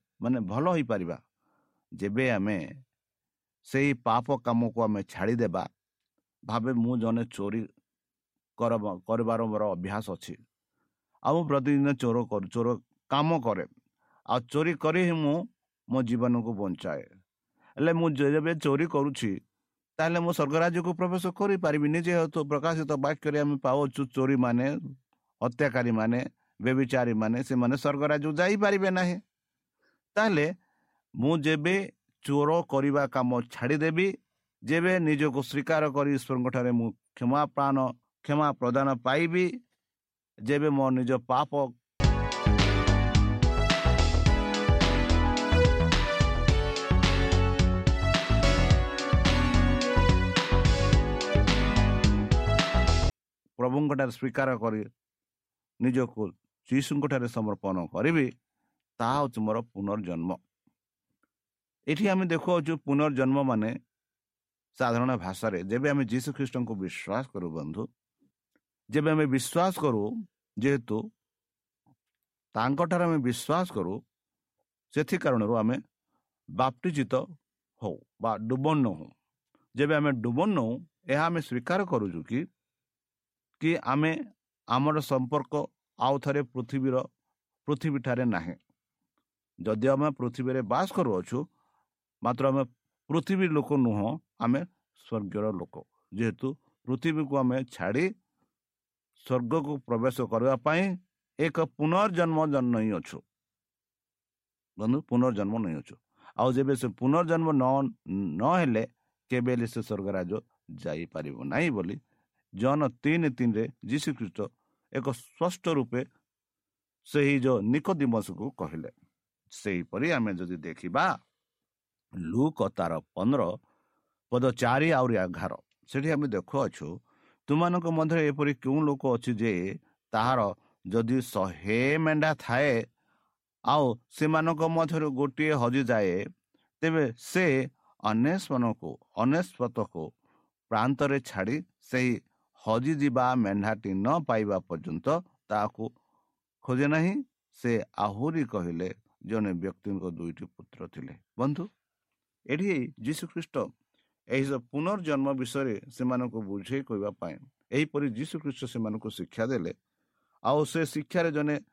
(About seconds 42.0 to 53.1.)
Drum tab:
HH |x-x-x-x-x-x-x-o-|x-x-x-x-x-x-x-x-|x-x-x-x-x-x-x-o-|x-x-x-x-x-x-x-o-|
CP |----x-------x---|----x-------x---|----x-------x---|----x-------x---|
SD |----o-------o---|----o-------o---|----o-------o---|----o-------o---|
BD |o--o----o-o-----|o--o------o---o-|o--o----o-o-----|o--o------o---o-|

HH |x-x-x-x-x-x-x-o-|
CP |----x-------x---|
SD |----o-------o---|
BD |o--o----o-o-----|